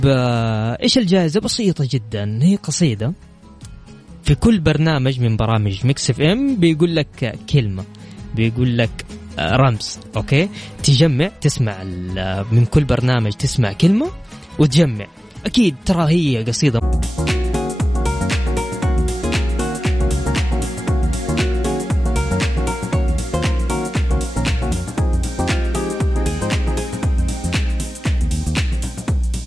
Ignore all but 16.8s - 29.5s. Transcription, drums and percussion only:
16.93 closed hi-hat, shaker
17.02 open hi-hat, ride, low conga
17.18 closed hi-hat, high conga, shaker
17.28 kick, clap, closed hi-hat, shaker
17.44 shaker
17.53 open hi-hat, ride, high conga
17.70 closed hi-hat, shaker
17.80 kick, closed hi-hat, shaker
17.95 closed hi-hat, high conga, shaker
18.05 open hi-hat, ride
18.21 shaker
18.31 kick, clap, closed hi-hat, shaker
18.46 high conga, shaker
18.57 open hi-hat, ride, low conga
18.72 low conga, shaker
18.82 kick, closed hi-hat, high conga, shaker
18.98 closed hi-hat, shaker
19.08 open hi-hat, ride, low conga
19.23 closed hi-hat, high conga, shaker
19.34 kick, clap, closed hi-hat, shaker
19.49 shaker
19.59 open hi-hat, ride, high conga
19.75 closed hi-hat, shaker
19.85 kick, clap, closed hi-hat, shaker
20.00 closed hi-hat, high conga, shaker
20.11 open hi-hat, ride
20.26 shaker
20.36 kick, clap, closed hi-hat, shaker
20.52 high conga, shaker
20.62 open hi-hat, ride, low conga
20.77 low conga, shaker
20.87 kick, closed hi-hat, high conga, shaker
21.03 closed hi-hat, shaker
21.13 open hi-hat, ride, low conga
21.28 closed hi-hat, high conga, shaker
21.39 kick, clap, closed hi-hat, shaker
21.54 shaker
21.64 open hi-hat, ride, high conga
21.80 closed hi-hat, shaker
21.90 kick, closed hi-hat, shaker
22.05 closed hi-hat, high conga, shaker
22.16 open hi-hat, ride
22.31 shaker
22.41 kick, clap, closed hi-hat, shaker
22.57 high conga, shaker
22.67 open hi-hat, ride, low conga
22.83 low conga, shaker
22.93 kick, closed hi-hat, high conga, shaker
23.08 closed hi-hat, shaker
23.18 open hi-hat, ride, low conga
23.33 closed hi-hat, high conga, shaker
23.44 kick, clap, closed hi-hat, shaker
23.59 closed hi-hat, shaker
23.70 open hi-hat, ride, high conga
23.85 closed hi-hat, shaker
23.95 kick, clap, closed hi-hat, shaker
24.11 closed hi-hat, high conga, shaker
24.21 open hi-hat, ride
24.36 shaker
24.46 kick, clap, closed hi-hat, shaker
24.62 high conga, shaker
24.72 open hi-hat, ride, low conga
24.87 low conga, shaker
24.98 kick, closed hi-hat, high conga, shaker
25.13 closed hi-hat, shaker
25.23 open hi-hat, ride, low conga
25.39 closed hi-hat, high conga, shaker
25.49 kick, clap, closed hi-hat, shaker
25.65 shaker
25.75 open hi-hat, ride, high conga
25.90 closed hi-hat, shaker
26.00 kick, closed hi-hat, shaker
26.16 closed hi-hat, high conga, shaker
26.26 open hi-hat, ride
26.42 shaker
26.51 kick, clap, closed hi-hat, shaker
26.67 high conga, shaker
26.77 open hi-hat, ride, low conga
26.93 low conga, shaker
27.03 kick, closed hi-hat, high conga, shaker
27.18 closed hi-hat, shaker
27.28 open hi-hat, ride, low conga
27.44 closed hi-hat, high conga, shaker
27.54 kick, clap, closed hi-hat, shaker
27.70 shaker
27.80 open hi-hat, ride, high conga
27.95 closed hi-hat, shaker
28.05 kick, clap, closed hi-hat, shaker
28.21 closed hi-hat, high conga, shaker
28.31 open hi-hat, ride
28.47 shaker
28.57 kick, clap, closed hi-hat, shaker
28.72 high conga, shaker
28.82 open hi-hat, ride, low conga
28.97 low conga, shaker
29.08 kick, closed hi-hat, high conga, shaker
29.23 closed hi-hat, shaker
29.34 open hi-hat, ride, low conga

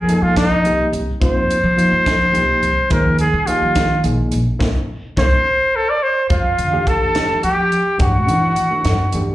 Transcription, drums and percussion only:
0.09 closed hi-hat
0.36 kick, snare, closed hi-hat
0.65 closed hi-hat
0.93 closed hi-hat
1.22 kick, closed hi-hat
1.50 closed hi-hat
1.78 closed hi-hat
2.06 kick, snare, closed hi-hat
2.35 closed hi-hat
2.63 closed hi-hat
2.90 kick, closed hi-hat
3.18 closed hi-hat
3.47 closed hi-hat
3.75 kick, snare, closed hi-hat
4.04 closed hi-hat
4.31 closed hi-hat
4.60 kick, snare
5.17 kick, snare
6.30 kick, closed hi-hat
6.58 closed hi-hat
6.87 kick, closed hi-hat
7.15 snare, closed hi-hat
7.43 closed hi-hat
7.72 closed hi-hat
7.99 kick, closed hi-hat
8.28 closed hi-hat
8.56 closed hi-hat
8.84 snare, closed hi-hat
9.12 closed hi-hat

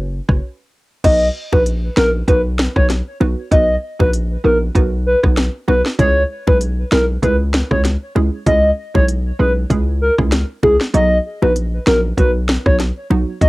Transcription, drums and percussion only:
0.29 kick, cross-stick
1.04 kick, closed hi-hat, crash
1.53 kick, high bongo
1.66 closed hi-hat
1.97 snare
2.28 kick, closed hi-hat
2.59 snare
2.76 kick, cross-stick
2.90 snare, closed hi-hat, high bongo
3.21 high bongo, low bongo
3.52 kick, closed hi-hat
4.00 kick, high bongo
4.13 closed hi-hat
4.75 kick, closed hi-hat
5.24 kick, cross-stick
5.37 snare, closed hi-hat, high bongo
5.68 high bongo, low bongo
5.86 snare
5.99 kick, closed hi-hat
6.47 kick, high bongo
6.61 closed hi-hat
6.92 snare
7.23 kick, closed hi-hat
7.54 snare
7.71 kick, cross-stick
7.85 snare, closed hi-hat, high bongo
8.16 high bongo, low bongo
8.46 kick, closed hi-hat
8.95 kick, high bongo
9.08 closed hi-hat
9.70 kick, closed hi-hat
10.18 kick, cross-stick
10.32 snare, closed hi-hat, high bongo
10.63 kick, high bongo, low bongo
10.81 snare
10.94 closed hi-hat
11.42 high bongo
11.56 closed hi-hat
11.87 snare
12.18 kick, closed hi-hat
12.49 snare
12.66 kick, cross-stick
12.80 snare, closed hi-hat, high bongo
13.11 high bongo, low bongo
13.41 kick, closed hi-hat

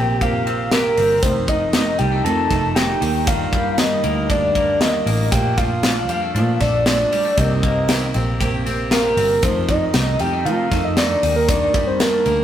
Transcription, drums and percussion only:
0.21 kick, ride
0.47 ride
0.71 snare, ride
0.97 open hi-hat, ride
1.23 kick, hi-hat pedal, ride
1.48 kick, ride
1.73 snare, ride
1.99 ride
2.26 ride
2.51 kick, snare, ride
2.76 snare, ride
3.02 open hi-hat, ride
3.27 kick, hi-hat pedal, ride
3.53 kick, ride
3.78 snare, ride
4.04 ride
4.30 kick, ride
4.55 kick, ride
4.81 snare, ride
5.07 open hi-hat, ride
5.32 kick, hi-hat pedal, ride, tambourine
5.57 kick, ride, tambourine
5.83 snare, ride, tambourine
6.09 ride, tambourine
6.36 ride
6.61 kick, snare, ride, tambourine
6.86 snare, ride, tambourine
7.12 open hi-hat, ride, tambourine
7.38 kick, hi-hat pedal, ride, tambourine
7.63 kick, ride
7.89 snare, ride, tambourine
8.14 ride, tambourine
8.41 kick, ride, tambourine
8.66 ride, tambourine
8.91 snare, ride, tambourine
9.17 open hi-hat, ride, tambourine
9.42 kick, hi-hat pedal, ride, tambourine
9.69 kick, ride, tambourine
9.94 snare, ride, tambourine
10.19 ride, tambourine
10.46 ride
10.71 kick, snare, ride, tambourine
10.97 snare, ride, tambourine
11.23 open hi-hat, ride, tambourine
11.49 kick, hi-hat pedal, ride, tambourine
11.74 kick, ride, tambourine
12.00 snare, ride, tambourine
12.26 ride, tambourine

